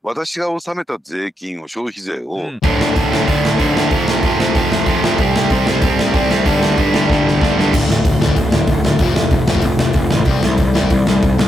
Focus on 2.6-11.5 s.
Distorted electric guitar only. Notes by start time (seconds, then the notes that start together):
2.62 D2 A2 D3
2.95 D2 A2 D3
3.10 D2 A2 D3
3.25 D2 A2 D3
3.57 D2 A2 D3
3.74 D2 A2 D3
3.92 F2 C3 F3
4.24 F2 C3 F3
4.39 F2 C3 F3
4.55 F2 C3 F3
4.87 F2 C3 F3
5.02 F2 C3 F3
5.18 C3 G3 C4
5.50 C3 G3 C4
5.65 C3 G3 C4
5.81 C3 G3 C4
6.13 C3 G3 C4
6.29 C3 G3 C4
6.46 G2 D3 G3
6.76 G2 D3 G3
6.93 G2 D3 G3
7.09 G2 D3 G3
7.41 G2 D3 G3
7.57 G2 D3 G3
7.73 D2 A2 D3
7.88 D2 A2
8.04 D2 A2
8.20 D2 A2 D3
8.36 D2 A2
8.51 D2 A2
8.68 D2 A2
8.84 D2 A2
8.99 F2 C3 F3
9.15 F2 C3
9.31 F2 C3
9.46 F2 C3 F3
9.63 F2 C3
9.79 F2 C3
9.95 F2 C3
10.12 F2 C3
10.26 C3 G3 C4
10.43 C3 G3
10.60 C3 G3
10.74 C3 G3 C4
10.90 C3 G3
11.07 C3 G3
11.23 C3 G3
11.38 C3 G3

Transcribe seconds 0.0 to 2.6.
私が納めた税金を消費税を、うん。